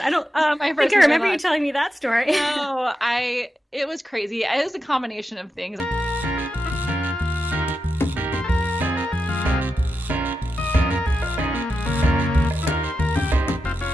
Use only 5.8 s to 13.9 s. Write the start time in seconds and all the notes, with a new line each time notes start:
Already playing: A#4
5.91 A#1, long guiro
6.22 C#4 F4 A#4, high conga, short guiro
6.37 G#4, short guiro
6.54 A#1 F4, long guiro
6.66 E4
6.70 F4, high conga
6.87 F2 C#4 F4 A#4, high conga, short guiro
7.03 short guiro
7.20 D#2, long guiro
7.52 D#4 G4 A#4, high conga, short guiro
7.68 high conga, short guiro
7.84 D#2, long guiro
8.01 low conga
8.16 A#1 D#4 G4 A#4, low conga, short guiro
8.32 C5, low conga, short guiro
8.44 A4
8.48 F2 A#4, bombo low, long guiro
8.80 C4 F4 G#4, bombo rim, high conga, short guiro
8.97 A#4, short guiro
9.12 F2 G#4, long guiro
9.28 G#3 F4, high conga
9.45 C2 C4 F4 G4, bombo low, bombo rim, high conga, short guiro
9.61 short guiro
9.77 A#1, bombo low, long guiro
10.09 C#4 F4 A#4, bombo rim, high conga, short guiro
10.25 short guiro
10.42 A#1, long guiro
10.58 D#5, high conga
10.73 F2 C#4 F4 A#4, bombo low, bombo rim, high conga, low conga, short guiro
10.90 A#4, low conga, short guiro
11.06 A#1 G#4, bombo low, long guiro
11.22 F4, bombo rim
11.38 C#4 D#4 F4 G#4, bombo rim, high conga, short guiro
11.53 A#3, short guiro
11.70 A#1 G#3, long guiro
11.85 C#3 A#3, high conga
12.03 F2 C#4 F4 A#4, bombo low, bombo rim, high conga, short guiro
12.19 short guiro
12.35 D#2, bombo low, long guiro
12.51 bombo rim
12.63 E4, bombo rim
12.67 D#4 F4 G4 A#4, high conga, short guiro
12.83 C5, short guiro
12.99 D#2 A#4, high conga, long guiro
13.15 G4, low conga
13.32 A#1 D#4 G4 C5, bombo low, bombo rim, low conga, short guiro
13.48 low conga, short guiro
13.64 F1 C4 F4, long guiro
13.81 C#4 F4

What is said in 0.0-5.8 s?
I don't my I think I remember marathon. you telling me that story. no, I it was crazy. It was a combination of things.